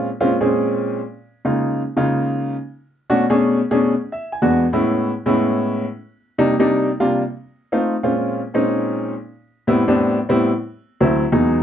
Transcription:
0.21 A#2 G#3 C4 C#4 F4
0.41 A#2 G#3 C4 C#4 G#4
1.45 C#3 G#3 A#3 D#4 F4
1.96 C#3 G#3 A#3 D#4 F4
3.10 B2 A3 C#4 D4 F#4
3.30 B2 A3 C#4 D4 G#4
3.71 B2 A3 C#4 D4 G#4
4.12 E5
4.32 G#5
4.42 E2 G#3 B3 D4 F#4
4.73 A2 G#3 B3 C#4 E4
5.26 A2 G#3 B3 C#4 E4
6.38 C3 G3 A#3 D4 D#4
6.59 C3 G3 A#3 D4 D#4
7.00 C3 G3 A#3 D4 F4
7.72 A3 C4 D#4 F4
8.03 A#2 G#3 C4 C#4 F4
8.54 A#2 G#3 C4 C#4 D#4
9.67 A2 G3 B3 C4 E4
9.88 A2 G3 B3 C4 D4
10.29 A2 G3 B3 C4 E4
11.00 D2 F#3 A3 C4 E4
11.32 E2 F#3 G#3 B3 D#4

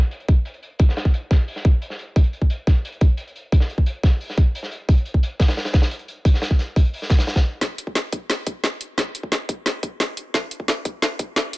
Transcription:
0.11 closed hi-hat
0.20 closed hi-hat
0.28 kick, closed hi-hat
0.45 closed hi-hat
0.54 closed hi-hat
0.63 closed hi-hat
0.79 kick, closed hi-hat
0.89 snare
0.97 snare, closed hi-hat
1.05 kick
1.14 closed hi-hat
1.31 kick, snare, closed hi-hat
1.48 open hi-hat
1.56 snare
1.65 kick, closed hi-hat
1.82 closed hi-hat
1.90 snare
1.99 closed hi-hat
2.16 kick, closed hi-hat
2.24 closed hi-hat
2.33 closed hi-hat
2.42 kick
2.50 closed hi-hat
2.67 kick, snare, closed hi-hat
2.85 closed hi-hat
2.92 closed hi-hat
3.01 kick, closed hi-hat
3.17 closed hi-hat
3.27 closed hi-hat
3.36 closed hi-hat
3.52 kick, closed hi-hat
3.60 snare
3.69 closed hi-hat
3.78 kick
3.86 closed hi-hat
4.03 kick, snare, closed hi-hat
4.20 open hi-hat
4.30 snare
4.38 kick, closed hi-hat
4.55 closed hi-hat
4.63 snare
4.71 closed hi-hat
4.89 kick, closed hi-hat
4.98 closed hi-hat
5.05 closed hi-hat
5.14 kick
5.23 closed hi-hat
5.40 kick, snare, closed hi-hat
5.48 snare, closed hi-hat
5.57 snare, closed hi-hat
5.65 snare, closed hi-hat
5.73 kick, snare, closed hi-hat
5.82 snare, closed hi-hat
5.91 closed hi-hat
5.99 closed hi-hat
6.08 closed hi-hat
6.25 kick, closed hi-hat
6.34 snare
6.42 snare, closed hi-hat
6.51 kick
6.59 snare, closed hi-hat
6.76 kick, closed hi-hat
6.94 open hi-hat
7.02 snare
7.10 kick, snare, closed hi-hat
7.19 snare, closed hi-hat
7.27 snare, closed hi-hat
7.35 kick, snare, closed hi-hat
7.61 kick, snare, closed hi-hat
7.78 closed hi-hat
7.87 kick
7.95 snare, closed hi-hat
8.12 kick, closed hi-hat
8.30 snare, closed hi-hat
8.47 kick, closed hi-hat
8.64 snare, closed hi-hat
8.81 closed hi-hat
8.98 kick, snare, closed hi-hat
9.15 closed hi-hat
9.23 kick
9.32 snare, closed hi-hat
9.49 kick, closed hi-hat
9.66 snare, closed hi-hat
9.83 kick, closed hi-hat
10.00 snare, closed hi-hat
10.17 closed hi-hat
10.34 kick, snare, closed hi-hat
10.51 closed hi-hat
10.60 kick
10.68 snare, closed hi-hat
10.85 kick, closed hi-hat
11.02 snare, closed hi-hat
11.19 kick, closed hi-hat
11.36 snare, closed hi-hat
11.53 closed hi-hat

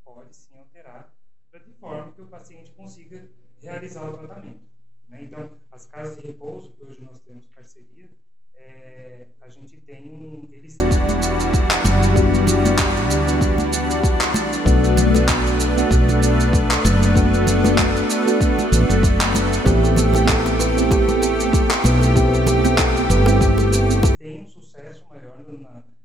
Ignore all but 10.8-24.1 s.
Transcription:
Already playing: E1 E3 G3 B3 D4 F#4
10.91 kick, shaker
11.09 high conga, shaker
11.23 shaker
11.40 shaker
11.54 kick, shaker
11.71 clap, shaker
11.84 F#1, high conga, shaker
12.03 shaker
12.14 G3 B3 D4 F#4, kick, shaker
12.34 shaker
12.47 low conga, shaker
12.64 G3 B3 D4 F#4, high conga, shaker
12.79 kick, clap, shaker
12.97 shaker
13.10 D2, shaker
13.26 G3 B3 D4 F#4, shaker
13.41 kick, shaker
13.58 high conga, shaker
13.73 shaker
13.91 shaker
14.03 kick, shaker
14.21 clap, shaker
14.34 B1 A3 B3, high conga, shaker
14.53 shaker
14.65 B1 A3 B3 D4 F#4, kick, shaker
14.84 shaker
14.97 low conga, shaker
15.14 A3 B3 D4 F#4, high conga, shaker
15.28 kick, clap, shaker
15.47 shaker
15.60 shaker
15.77 A3 B3 D4 F#4, shaker
15.91 B1, kick, shaker
16.09 high conga, shaker
16.23 shaker
16.40 shaker
16.53 kick, shaker
16.71 clap, shaker
16.85 F#1, high conga, shaker
17.03 shaker
17.15 A3 B3 D4 F#4, kick, shaker
17.34 shaker
17.47 low conga, shaker
17.63 A3 B3 D4 F#4, high conga, shaker
17.78 kick, clap, shaker
17.96 shaker
18.10 shaker
18.25 A3 B3 D4 F#4, shaker
18.41 kick, shaker
18.59 high conga, shaker
18.72 A1, shaker
18.89 F#1, shaker
19.03 kick, shaker
19.21 clap, shaker
19.35 high conga, shaker
19.53 shaker
19.64 A1 B3 C4 E4 G4, kick, high bongo, shaker
19.83 A4, shaker
19.96 G4, low conga, shaker
20.13 B3 C4 E4 G4, high bongo, high conga, shaker
20.28 A4, kick, clap, shaker
20.46 high bongo, shaker
20.59 B4, shaker
20.76 B3 C4 E4 G4, shaker
20.91 G4, kick, high bongo, shaker
21.08 A4, high conga, shaker
21.22 G4, high bongo, shaker
21.40 shaker
21.53 A4, kick, shaker
21.70 clap, high bongo, shaker
21.84 B1 B4, high conga, shaker
22.02 high bongo, shaker
22.15 B3 C4 E4 G4, kick, shaker
22.34 A4, shaker
22.46 G4, high bongo, low conga, shaker
22.64 B3 C4 E4 G4, high conga, shaker
22.78 A4, kick, clap, high bongo, shaker
22.97 shaker
23.10 G1 B4, shaker
23.26 B3 C4 E4 G4, high bongo, shaker
23.41 G4, kick, shaker
23.58 A4, high bongo, high conga, shaker
23.72 G4, shaker
23.91 shaker
24.03 A4, kick, high bongo, shaker

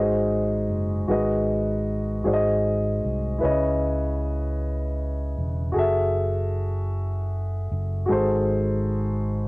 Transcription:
Already playing: G#1 G#2 F#4 G#4 D#5
0.00 C5
0.70 F#1
1.08 G#1 G#2 F#4 G#4 B4 D#5
2.24 G#1 G#2 F#4 G#4 C5 D5
2.33 D#5
3.05 C2
3.38 C#3 E4 B4
3.43 C#2 C#5 D#5
5.38 E1
5.72 F#4 G#4
5.76 F#1 A4 E5
7.71 F#1
8.06 G#2 F#4 G#4
8.10 G#1 A4 C5

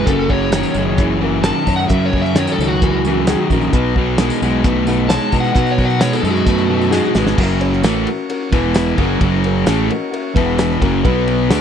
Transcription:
0.06 F#1 F#2 C#3 C#4 F#4 A4 A#4, kick, closed hi-hat
0.29 F#2 C#3 C#4 F#4 G#4 C#5, kick
0.52 F#2 D#3 C#4 F#4 A#4, snare, closed hi-hat, tambourine
0.63 tambourine
0.74 F#1 F#2 D#3 C#4 F#4, tambourine
0.79 G#4
0.98 F#2 E3 C#4 F#4 G#4, kick, closed hi-hat
1.21 F#2 E3 C#4 F#4 A#4
1.43 F#2 D#3 C#4 F#4 A#4 A5, snare, closed hi-hat, tambourine
1.66 F#2 D#3 C#4 F#4 C#5, kick, tambourine
1.76 F#5, tambourine
1.88 F#2 C#3 C#4 F#4 A#4 E5, kick, closed hi-hat
2.06 C#5
2.12 F#2 C#3 C#4 F#4 A#4, kick
2.16 C#3
2.22 E5, snare
2.35 F#2 D#3 C#4 F#4 A#4 C#5, snare, closed hi-hat, tambourine
2.47 tambourine
2.52 A4
2.58 C#2 F#2 D#3 C#4 F#4 C#5, tambourine
2.67 F#4
2.81 F#2 E3 C#4 F#4 A#4, kick, closed hi-hat
3.04 F#2 E3 C#4 F#4 A#4, tambourine
3.27 F#2 D#3 C#4 F#4 G#4, snare, closed hi-hat, tambourine
3.50 A#1 F#2 D#3 C#4 F#4 A#4, kick, tambourine
3.61 tambourine
3.71 B1 B2 F#3 D#4 F#4 B4, kick, closed hi-hat
3.94 B2 F#3 D#4 F#4 B4, kick
4.18 B2 G#3 D#4 F#4 A#4, snare, closed hi-hat, tambourine
4.30 tambourine
4.42 B1 B2 G#3 D#4 F#4 B4, tambourine
4.63 B2 A3 D#4 F#4 B4, kick, closed hi-hat
4.87 B2 A3 D#4 F#4 B4, tambourine
5.08 B2 G#3 D#4 F#4 C#5 A5, snare, closed hi-hat, tambourine
5.32 B2 G#3 D#4 F#4 B4, kick, tambourine
5.40 F#5, tambourine
5.55 B2 F#3 D#4 F#4 B4 F#5, kick, closed hi-hat, tambourine
5.66 tambourine
5.71 C#5
5.78 B2 F#3 D#4 F#4 A#4, kick, tambourine
5.85 F#5
5.90 tambourine
5.99 B2 G#3 D#4 F#4 B4 C#5, snare, closed hi-hat, tambourine
6.13 A4, tambourine
6.23 F#2 B2 G#3 D#4 F#4 G#4, tambourine
6.30 F#4
6.36 tambourine
6.46 B2 A3 D#4 F#4 B4, kick, closed hi-hat, tambourine
6.58 tambourine
6.69 B2 A3 D#4 F#4 B4
6.81 tambourine
6.90 B2 G#3 D#4 F#4 G#4, snare, tambourine
7.05 tambourine
7.15 G#1 B2 G#3 D#4 F#4 B4, snare, tambourine
7.27 snare, tambourine
7.37 F#1 F#2 A#3 C#4 F#4 A#4 C#5, kick, crash
7.41 C#3 F#3
7.60 C#4 F#4 C#5, ride
7.73 snare
7.83 A1 A2 E3 A3 C#4 F#4 A#4, snare, ride, tambourine
8.06 C#4 F#4 A#4, ride
8.29 C#4 F#4 A#4, ride
8.52 E1 E2 B2 E3 B3 E4 B4, kick, ride
8.74 snare, ride, tambourine
8.87 snare
8.98 F#1 F#2 C#3 F#3 A#3 C#4 F#4 A#4 C#5, kick, ride
9.21 F#1 F#2 C#3 F#3, kick, ride
9.44 C#4 F#4 A#4, ride
9.66 A1 A2 E3 A3 C#4 F#4 G#4, snare, ride, tambourine
9.90 C#4 F#4 A#4 D#5, ride
10.11 C#4 F#4 A#4 E5, ride
10.34 E1 E2 B2 B3 E4 B4, kick, ride
10.38 E3
10.45 F#5
10.57 G#5, snare, ride, tambourine
10.71 snare
10.81 F#1 F#2 C#3 F#3 C#4 F#4 A#4 A#5, kick, ride
11.04 B1 B2 F#3 B3 F#4 B4, kick, ride
11.27 B3 F#4 B4, ride
11.50 D2 D3 A3 B3 D4 F#4 G#4, snare, ride, tambourine

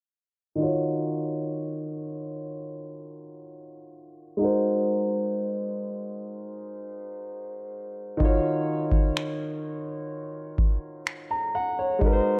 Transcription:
0.56 D#3 D#4 F4
0.61 F#4 C#5
4.37 G#3 D#4 F#4
4.42 A#4 C5
8.17 D#3 D#4 F4, kick
8.23 F#4 C#5
8.92 kick
9.17 finger snap
10.58 kick
11.07 finger snap
11.31 A#5
11.55 F#5
11.79 C#5
11.99 G#3 D#4 F#4, kick
12.04 A#4 B4
12.13 C5

